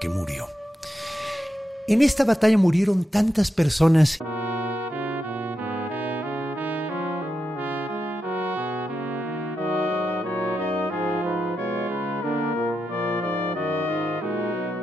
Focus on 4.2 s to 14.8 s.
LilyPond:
<<
  \new Staff \with { instrumentName = "Cornet" } { \time 4/4 \key fis \mixolydian \tempo 4 = 91 ais'4 fis'8 r8 gis'4 gis'4 | eis'8 gis'4. ais'8 gis'8 fis'4 | \key ees \minor ees''4 des''8 ees''8 aes'8 ces''8 des''8 ces''8 | bes'4 d''8 d''8 ees''4 ges'4 | }
  \new Staff \with { instrumentName = "Trumpet" } { \time 4/4 \key fis \mixolydian fis'4 eis'8 fis'8 b8 dis'8 eis'8 dis'8 | cis'8 r8 eis'8 eis'8 fis'4 ais4 | \key ees \minor ges'4 ees'4 f'4 f'4 | d'8 f'4. ges'8 f'8 ees'4 | }
  \new Staff \with { instrumentName = "Trombone" } { \clef bass \time 4/4 \key fis \mixolydian ais,4 cis8 ais,8 gis,8 b,8 cis8 dis8 | eis8 dis8 cis8 gis8 fis8 b,8 cis8 dis8 | \key ees \minor ges4 ges4 f4 aes4 | bes4 f4 ees4 aes8 ges8 | }
  \new Staff \with { instrumentName = "Euphonium" } { \clef bass \time 4/4 \key fis \mixolydian r1 | r1 | \key ees \minor ees8 aes,8 bes,8 ges,8 aes,8 aes,8 ces8 des8 | d8 bes,8 bes,8 aes,8 ges,8 aes,8 bes,8 ces8 | }
>>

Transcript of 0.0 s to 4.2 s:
que murió. En esta batalla murieron tantas personas